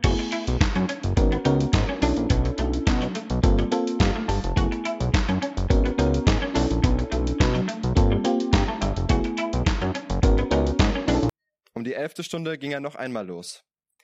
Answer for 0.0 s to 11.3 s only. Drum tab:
CC |x---------------|----------------|----------------|----------------|
HH |xxxxxxxxxxxxx-ox|xxxxxxxxxxxxx-ox|xxxxxxxxxxxxx-ox|xxxxxxxxx-xxx-xx|
CP |----x-------x---|----x-------x---|----x-------x---|----x-------x---|
SD |----o-------o---|----o-------o---|----o-------o---|----o-------o---|
BD |o---o---o---o---|o---o---o---o---|o---o---o---o---|o---o---o---o---|

CC |----------------|
HH |xxxxxxxxxxxxx-ox|
CP |----x-------x---|
SD |----o-------o---|
BD |o---o---o---o---|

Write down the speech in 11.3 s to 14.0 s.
Um die elfte Stunde ging er noch einmal los.